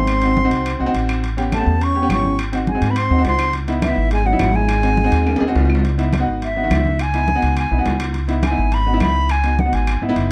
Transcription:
Already playing: upright bass G#1, trombone C4, flute C6
0.07 high conga, high timbale, claves
0.22 grand piano C4 D#4 F#4, high conga, high timbale
0.37 high conga
0.44 grand piano C4 D#4 F#4
0.51 upright bass C2, high conga, high timbale
0.66 high conga, high timbale, claves
0.79 upright bass C2, grand piano C4 D#4 F#4, high conga
0.86 grand piano C4 D#4 F#4
0.94 upright bass A1, high conga, high timbale
1.09 high conga, high timbale, claves
1.24 high conga, high timbale
1.37 grand piano B3 C#4 G4, high conga, high timbale
1.52 trombone A3, flute A5, high conga, high timbale, claves
1.59 grand piano B3 C#4 G4
1.66 upright bass E2, high conga
1.81 trombone C#4, flute C#6, high conga, high timbale
1.95 grand piano B3 C#4 G4, high conga
2.02 grand piano B3 C#4 G4
2.09 upright bass G#1, trombone C#4, flute C#6, high conga, high timbale, low timbale, claves
2.24 high conga
2.39 high conga, high timbale, claves
2.52 grand piano C4 D#4 F#4, high conga, high timbale
2.67 trombone G#3, flute G#5, high conga
2.75 grand piano C4 D#4 F#4
2.81 upright bass G#2, high conga, high timbale
2.89 trombone B3, flute B5
2.96 trombone C4, flute C6, high conga, high timbale, claves
3.10 upright bass D#2, grand piano C4 D#4 F#4, high conga
3.18 grand piano C4 D#4 F#4
3.25 upright bass C#2, trombone C4, flute C6, high conga, high timbale, low timbale
3.39 high conga, high timbale, claves
3.53 high conga, high timbale
3.68 grand piano B3 D#4 E4, high conga, high timbale
3.82 trombone E3, flute E5, high conga, high timbale, claves
3.89 grand piano B3 D#4 E4
3.96 upright bass G#1, high conga
4.11 trombone G#3, flute G#5, high conga, high timbale
4.25 trombone F#3, grand piano B3 D#4 F#4, flute F#5, high conga
4.32 grand piano B3 D#4 E4
4.39 upright bass G#1, high conga, high timbale, low timbale, claves
4.54 trombone G#3, flute G#5, high conga
4.68 high conga, high timbale, claves
4.83 grand piano C4 D#4 F#4, high conga, high timbale
4.97 high conga
5.04 grand piano C4 D#4 F#4
5.11 upright bass D#2, high conga, high timbale
5.26 high conga, high timbale, claves
5.36 grand piano C4, high timbale
5.40 upright bass D#2, grand piano D#4 G#4, high conga
5.47 grand piano C4 D#4 F#4
5.55 upright bass C#2, high conga, low timbale
5.65 low timbale
5.69 high conga, claves
5.75 low timbale
5.84 high conga, high timbale
5.98 grand piano B3 D#4 E4, high conga, high timbale
6.13 high conga, high timbale, claves
6.20 grand piano B3 D#4 F#4
6.27 upright bass G#1, high conga
6.42 flute E5, high conga, high timbale
6.56 grand piano B3 D#4 F#4, high conga
6.63 grand piano D#3 B3 F#4
6.70 upright bass C#2, high conga, high timbale, low timbale, claves
6.85 high conga
6.99 flute G#5, high conga, high timbale, claves
7.14 grand piano B3 D#4 E4, high conga, high timbale
7.28 high conga
7.35 grand piano B3 D#4 F#4
7.42 upright bass C#2, high conga, high timbale
7.57 flute G#5, high conga, high timbale, claves
7.71 upright bass B1, grand piano B3 D#4 E4, high conga
7.78 grand piano B3 D#4 F#4
7.85 upright bass C#2, high conga, high timbale, low timbale
8.00 high conga, high timbale, claves
8.14 high conga, high timbale
8.28 grand piano B3 D#4 E4, high conga, high timbale
8.43 flute G#5, high conga, high timbale, claves
8.50 grand piano B3 D#4 E4
8.57 upright bass G#1, high conga
8.72 flute B5, high conga, high timbale
8.86 grand piano B3 D#4 F#4, high conga
8.93 grand piano B3 D#4 E4
9.00 upright bass C#2, flute B5, high conga, high timbale, low timbale, claves
9.29 flute G#5, high conga, high timbale, claves
9.44 grand piano B3 D#4 F#4, high conga, high timbale
9.59 flute F#5, high conga
9.65 grand piano B3 D#4 F#4
9.72 upright bass G#1, flute G#5, high conga, high timbale
9.87 high conga, high timbale, claves
10.02 upright bass G#1, grand piano B3 D#4 E4, high conga
10.09 grand piano B3 D#4 E4
10.16 upright bass F#1, high conga, high timbale

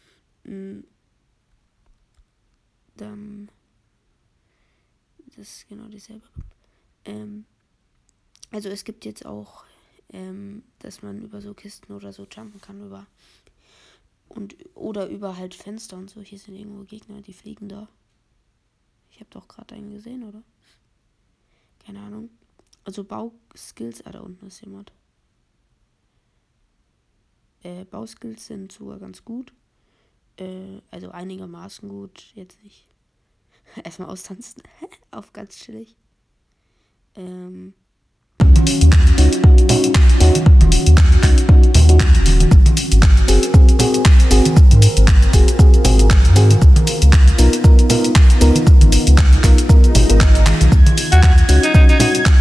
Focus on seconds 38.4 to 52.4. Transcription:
Already playing: ambient pad C#4 F4 F#4
38.41 sub bass D#2, kick
38.56 closed hi-hat, high conga
38.67 open hi-hat
38.81 sub bass D#2, closed hi-hat
38.92 kick, clap
39.07 closed hi-hat
39.18 sub bass C#2, fm electric piano C#4 D#4 F#4, open hi-hat
39.33 closed hi-hat
39.43 fm electric piano C#4 D#4 F#4, kick
39.58 closed hi-hat
39.69 fm electric piano C#4 D#4 F#4, open hi-hat, low conga
39.84 closed hi-hat
39.95 kick, clap
40.09 closed hi-hat
40.20 sub bass D#2, fm electric piano C#4 D#4 F#4, open hi-hat
40.35 closed hi-hat, high conga
40.46 kick
40.61 sub bass D#1, closed hi-hat, high conga
40.72 open hi-hat
40.86 sub bass D#2, closed hi-hat
40.98 kick, clap
41.12 closed hi-hat
41.23 sub bass C#2, fm electric piano C#4 D#4 F#4, kick, clap, open hi-hat
41.38 closed hi-hat
41.48 fm electric piano C#4 D#4 F#4, kick
41.63 closed hi-hat
41.74 sub bass D#2, open hi-hat, low conga
41.89 fm electric piano C#4 D#4 F#4, closed hi-hat
42.00 kick, clap
42.15 sub bass D#1, closed hi-hat
42.26 open hi-hat, high conga
42.40 closed hi-hat, high conga
42.51 sub bass G#1, ambient pad C4 A#4, kick, shaker
42.66 closed hi-hat, high conga, shaker
42.77 open hi-hat, shaker
42.92 sub bass G#1, closed hi-hat, shaker
43.03 kick, clap, shaker
43.17 closed hi-hat, shaker
43.28 sub bass F#1, fm electric piano C4 F#4 G#4, open hi-hat, shaker
43.43 closed hi-hat, shaker
43.53 fm electric piano C4 F#4 G#4, kick, shaker
43.69 closed hi-hat, shaker
43.79 fm electric piano C4 F#4 G#4, open hi-hat, low conga, shaker
43.94 closed hi-hat, shaker
44.05 kick, clap, shaker
44.20 closed hi-hat, shaker
44.30 sub bass G#1, fm electric piano C4 F#4 G#4, open hi-hat, shaker
44.45 closed hi-hat, high conga, shaker
44.56 ambient pad F4, kick, shaker
44.71 sub bass G#2, closed hi-hat, high conga, shaker
44.82 open hi-hat, shaker
44.97 sub bass G#1, closed hi-hat, shaker
45.08 kick, clap, shaker
45.22 closed hi-hat, shaker
45.33 sub bass F#1, fm electric piano C4 F#4 G#4, kick, open hi-hat, shaker
45.48 closed hi-hat, shaker
45.59 fm electric piano C4 F#4 G#4, kick, shaker
45.74 closed hi-hat, shaker
45.84 sub bass G#1, fm electric piano C4 F#4 G#4, open hi-hat, low conga, shaker
45.99 closed hi-hat, shaker
46.10 kick, clap, shaker
46.25 sub bass G#2, closed hi-hat, shaker
46.36 fm electric piano C4 F#4 G#4, open hi-hat, high conga, shaker
46.50 closed hi-hat, high conga, shaker
46.62 sub bass C#2, ambient pad B3 D#4, kick, shaker
46.76 closed hi-hat, high conga, shaker
46.87 open hi-hat, shaker
47.02 sub bass C#2, closed hi-hat, shaker
47.13 kick, clap, shaker
47.28 closed hi-hat, shaker
47.38 sub bass B1, fm electric piano B3 D#4 F4 A#4, open hi-hat, shaker
47.53 closed hi-hat, shaker
47.64 fm electric piano B3 D#4 F4 A#4, kick, shaker
47.79 closed hi-hat, shaker
47.89 fm electric piano B3 D#4 F4 A#4, open hi-hat, low conga, shaker
48.04 closed hi-hat, shaker
48.15 kick, clap, shaker
48.30 closed hi-hat, shaker
48.41 sub bass C#2, fm electric piano B3 D#4 F4 A#4, open hi-hat, shaker
48.55 closed hi-hat, high conga, shaker
48.67 ambient pad G#4, kick, shaker
48.81 sub bass G#1, closed hi-hat, high conga, shaker
48.92 open hi-hat, shaker
49.07 sub bass C#2, closed hi-hat, shaker
49.18 kick, clap, shaker
49.33 closed hi-hat, shaker
49.43 sub bass B1, fm electric piano B3 D#4 F4 A#4, kick, clap, open hi-hat, shaker
49.58 closed hi-hat, shaker
49.69 fm electric piano B3 D#4 F4 A#4, kick, swell, shaker
49.84 closed hi-hat, shaker
49.95 sub bass G#1, open hi-hat, low conga, shaker
50.09 sub bass G#1, fm electric piano B3 D#4 F4 A#4, closed hi-hat, shaker
50.21 kick, clap, shaker
50.35 closed hi-hat, shaker
50.46 clap, open hi-hat, high conga, shaker
50.61 sub bass B1, closed hi-hat, high conga, shaker
50.72 sub bass D#2, ambient pad C#4 F#4, violin section G#6, kick, shaker
50.86 closed hi-hat, high conga, shaker
50.98 open hi-hat, shaker
51.12 sub bass D#2, alto saxophone F#4, closed hi-hat, shaker
51.23 alto saxophone F#4, kick, clap, shaker
51.38 closed hi-hat, shaker
51.48 sub bass C#2, fm electric piano C#4 D#4 F#4, open hi-hat, shaker
51.63 alto saxophone D#4, closed hi-hat, shaker
51.74 fm electric piano C#4 D#4 F#4, alto saxophone D#4, kick, shaker
51.89 alto saxophone D#4, closed hi-hat, shaker
52.00 fm electric piano C#4 D#4 F#4, alto saxophone D#4, open hi-hat, low conga, shaker
52.15 closed hi-hat, shaker
52.26 kick, clap, shaker

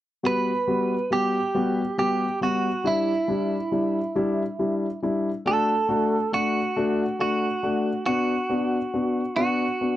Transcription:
0.23 grand piano G3 B3 F#4, clean electric guitar B4
0.67 grand piano G3 B3 F#4
1.11 grand piano G3 B3 F#4, clean electric guitar G4
1.55 grand piano G3 B3 F#4
1.98 grand piano G3 B3 F#4, clean electric guitar G4
2.41 grand piano G3 B3 F#4, clean electric guitar F#4
2.84 grand piano G3 D4 E4, clean electric guitar E4
3.28 grand piano G3 D4 E4
3.72 grand piano G3 D4 E4
4.15 grand piano G3 D4 E4
4.59 grand piano G3 D4 E4
5.02 grand piano G3 D4 E4
5.46 grand piano A3 D4 F#4, clean electric guitar A4
5.89 grand piano A3 D4 F#4
6.32 grand piano A3 D4 F#4, clean electric guitar F#4
6.76 grand piano A3 D4 F#4
7.19 grand piano A3 D4 F#4, clean electric guitar F#4
7.63 grand piano A3 D4 F#4
8.06 grand piano B3 D4 F#4, clean electric guitar F#4
8.50 grand piano B3 D4 F#4
8.94 grand piano B3 D4 F#4
9.37 grand piano B3 D4 F#4, clean electric guitar F#4
9.81 grand piano B3 D4 F#4

